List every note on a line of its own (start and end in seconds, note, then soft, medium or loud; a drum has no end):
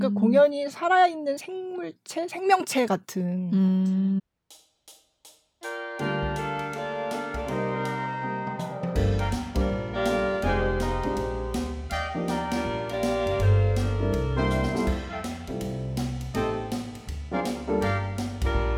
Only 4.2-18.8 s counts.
4.50 closed hi-hat soft
4.87 closed hi-hat medium
5.25 closed hi-hat soft
5.63 5.97 F4 medium
5.63 5.97 A#4 medium
5.63 5.97 D5 medium
5.63 5.97 G5 medium
5.63 closed hi-hat medium
5.99 7.47 D2 soft
5.99 7.47 D3 soft
5.99 7.46 G3 soft
5.99 7.48 A#3 soft
5.99 7.47 D4 medium
5.99 6.34 F4 medium
5.99 7.48 F4 soft
5.99 7.48 G4 medium
5.99 6.34 A#4 medium
5.99 6.33 D5 medium
5.99 7.47 F5 medium
5.99 7.46 G5 medium
5.99 6.34 G5 medium
5.99 7.47 A5 medium
5.99 ride soft
6.23 kick soft
6.36 6.71 D4 medium
6.36 6.71 A4 medium
6.36 6.70 A#4 medium
6.36 6.71 F5 medium
6.36 hi-hat pedal soft
6.36 ride medium
6.59 ride soft
6.73 7.10 A#3 medium
6.73 7.11 F4 medium
6.73 7.11 A4 medium
6.73 7.11 D5 medium
6.73 ride soft
7.11 7.35 D4 medium
7.11 7.34 A4 medium
7.11 7.35 A#4 medium
7.11 7.35 F5 medium
7.11 cross-stick medium
7.11 snare soft
7.11 hi-hat pedal medium
7.11 ride medium
7.34 7.48 A#3 medium
7.34 7.49 F4 medium
7.34 7.48 A4 medium
7.34 7.48 D5 medium
7.34 kick soft
7.34 ride soft
7.46 8.95 C3 soft
7.46 8.20 G3 soft
7.46 8.96 D#4 soft
7.46 7.72 G4 medium
7.46 8.96 C5 medium
7.46 7.72 C5 medium
7.46 8.70 D5 soft
7.46 8.20 D#5 medium
7.46 8.20 G5 medium
7.46 8.95 A#5 medium
7.46 ride medium
7.50 7.72 A#3 medium
7.50 7.72 D#4 medium
7.50 8.97 A#4 medium
7.74 8.09 G3 medium
7.74 8.10 C4 medium
7.74 8.09 D#4 medium
7.74 8.09 A#4 medium
7.85 hi-hat pedal soft
7.85 ride medium
8.21 8.92 G3 soft
8.21 8.93 A#3 soft
8.21 8.96 C4 soft
8.21 8.95 D#5 medium
8.21 8.95 G5 medium
8.21 mid tom soft
8.25 8.97 G4 soft
8.47 8.65 G5 soft
8.47 mid tom medium
8.59 8.81 D#5 soft
8.59 hi-hat pedal medium
8.59 high tom medium
8.71 8.90 D5 soft
8.82 9.01 C5 soft
8.82 high tom medium
8.94 9.30 G1 medium
8.94 9.16 G3 soft
8.94 9.16 A#3 medium
8.94 9.16 D4 soft
8.94 9.16 F4 soft
8.94 9.17 A4 medium
8.94 kick medium
8.94 crash medium
9.18 9.27 D5 medium
9.18 9.28 F5 medium
9.18 9.28 G5 medium
9.18 9.28 A#5 medium
9.18 ride soft
9.32 9.67 D2 medium
9.32 snare medium
9.32 hi-hat pedal medium
9.32 ride medium
9.55 9.67 G3 medium
9.55 9.91 G3 medium
9.55 9.67 A#3 medium
9.55 9.68 D4 medium
9.55 9.91 D4 medium
9.55 9.68 F4 medium
9.55 9.91 F4 medium
9.55 9.91 A#4 medium
9.55 9.68 C5 medium
9.55 kick medium
9.55 ride medium
9.69 10.26 A#1 medium
9.94 10.41 A#3 medium
9.94 10.41 F4 loud
9.94 10.40 G4 medium
9.94 10.41 D5 loud
10.05 10.28 G3 soft
10.05 10.28 A#3 soft
10.05 10.28 D4 soft
10.05 10.28 F4 soft
10.05 10.28 A4 soft
10.05 snare medium
10.05 hi-hat pedal medium
10.05 ride medium
10.42 11.00 F1 medium
10.42 10.64 G#3 medium
10.42 10.64 C4 medium
10.42 10.65 D#4 soft
10.42 10.65 F4 medium
10.42 10.65 G4 medium
10.42 10.58 D#5 medium
10.42 10.58 F5 medium
10.42 10.58 G5 medium
10.42 10.58 G#5 medium
10.42 ride medium
10.46 10.79 G#3 medium
10.46 10.79 D#4 medium
10.46 10.79 G4 medium
10.46 10.79 C5 loud
10.79 11.75 G#3 medium
10.79 11.16 D#4 medium
10.79 11.75 G4 medium
10.79 11.75 C5 medium
10.79 11.17 D#5 medium
10.79 11.17 F5 medium
10.79 11.17 G5 medium
10.79 11.17 A#5 medium
10.79 snare medium
10.79 hi-hat pedal soft
10.79 ride medium
11.03 11.16 A1 medium
11.03 11.16 G#3 medium
11.03 11.16 C4 soft
11.03 11.16 D4 soft
11.03 11.16 F4 soft
11.03 11.17 G4 soft
11.03 ride soft
11.16 11.51 A#1 medium
11.16 ride medium
11.54 11.89 D2 medium
11.54 snare medium
11.54 hi-hat pedal medium
11.54 ride medium
11.90 12.61 D#2 medium
11.90 12.07 D5 medium
11.90 12.07 D#5 medium
11.90 12.07 F5 medium
11.90 12.07 G5 loud
11.90 ride medium
12.14 12.27 F3 medium
12.14 12.27 A#3 soft
12.14 12.27 D4 soft
12.14 12.27 D#4 medium
12.14 12.27 G4 medium
12.28 12.84 D5 medium
12.28 12.84 F5 medium
12.28 12.84 G5 medium
12.28 12.84 A#5 medium
12.28 snare medium
12.28 hi-hat pedal medium
12.28 ride medium
12.51 12.87 G3 medium
12.51 12.87 D4 medium
12.51 12.87 F4 medium
12.51 12.87 A#4 medium
12.51 snare medium
12.51 ride medium
12.65 13.21 A#1 medium
12.89 13.39 A#3 loud
12.89 13.39 F4 medium
12.89 13.40 G4 loud
12.89 13.40 D5 loud
12.89 ride soft
13.03 snare medium
13.03 hi-hat pedal medium
13.03 ride medium
13.26 13.38 F#1 medium
13.26 ride soft
13.39 14.09 G1 medium
13.39 13.77 A#3 medium
13.39 13.77 F4 medium
13.39 13.77 A4 medium
13.39 13.77 C5 medium
13.39 ride medium
13.76 14.12 F3 medium
13.76 14.71 D4 medium
13.76 14.71 A4 medium
13.76 14.71 A#4 medium
13.76 snare medium
13.76 hi-hat pedal soft
13.76 ride medium
13.99 14.11 G3 medium
13.99 14.11 C4 soft
13.99 14.11 D4 soft
13.99 14.12 E4 medium
13.99 14.12 A#4 medium
14.12 14.69 C2 medium
14.12 ride medium
14.36 14.71 G3 medium
14.36 14.71 A#3 medium
14.36 14.71 C4 medium
14.36 14.71 D4 medium
14.36 14.71 E4 medium
14.36 14.84 C5 medium
14.36 14.84 E5 medium
14.36 14.84 G5 medium
14.36 14.84 C6 medium
14.50 hi-hat pedal medium
14.63 snare medium
14.73 14.85 G3 medium
14.73 14.86 C4 medium
14.73 14.86 E4 medium
14.73 14.86 F4 medium
14.73 14.86 A4 medium
14.73 muted upright bass stroke soft
14.73 snare medium
14.87 15.43 F2 medium
14.87 kick medium
14.87 crash medium
15.10 15.19 A4 medium
15.10 15.19 E5 medium
15.10 15.19 F5 medium
15.10 15.19 G5 medium
15.24 snare medium
15.24 hi-hat pedal medium
15.24 ride medium
15.47 15.60 C3 medium
15.47 15.95 G3 soft
15.47 15.95 C4 soft
15.47 15.96 E4 soft
15.47 15.95 F4 soft
15.47 15.96 A4 soft
15.47 ride soft
15.60 16.30 C2 medium
15.60 ride medium
15.97 snare medium
15.97 hi-hat pedal soft
15.97 ride medium
16.21 ride soft
16.34 16.90 A1 medium
16.34 16.55 A3 medium
16.34 16.55 C4 medium
16.34 16.56 D#4 medium
16.34 16.56 G4 medium
16.34 16.50 A4 medium
16.34 16.56 A4 medium
16.34 16.51 C5 medium
16.34 16.50 D#5 medium
16.34 16.50 G5 medium
16.34 ride medium
16.71 snare medium
16.71 hi-hat pedal soft
16.71 ride medium
16.94 muted upright bass stroke soft
16.94 ride soft
17.07 17.78 D2 medium
17.07 ride medium
17.31 17.43 F#3 medium
17.31 17.44 C4 medium
17.31 17.43 D4 medium
17.31 17.44 F4 medium
17.31 17.44 G#4 medium
17.31 17.41 A#4 medium
17.31 17.41 C5 medium
17.31 17.41 D5 medium
17.31 17.40 F5 medium
17.45 snare medium
17.45 hi-hat pedal medium
17.45 ride medium
17.67 17.80 G3 medium
17.67 17.80 A#3 medium
17.67 17.81 D4 medium
17.67 17.80 F4 medium
17.67 17.81 A4 medium
17.81 18.51 G1 medium
17.81 17.97 G4 medium
17.81 17.97 A#4 medium
17.81 17.97 D5 medium
17.81 17.97 F5 loud
17.81 ride medium
18.18 snare medium
18.18 hi-hat pedal soft
18.18 ride medium
18.41 18.77 G3 medium
18.41 18.77 D4 medium
18.41 18.77 F4 medium
18.41 18.77 A#4 medium
18.41 kick medium
18.41 ride medium
18.54 18.77 A#1 medium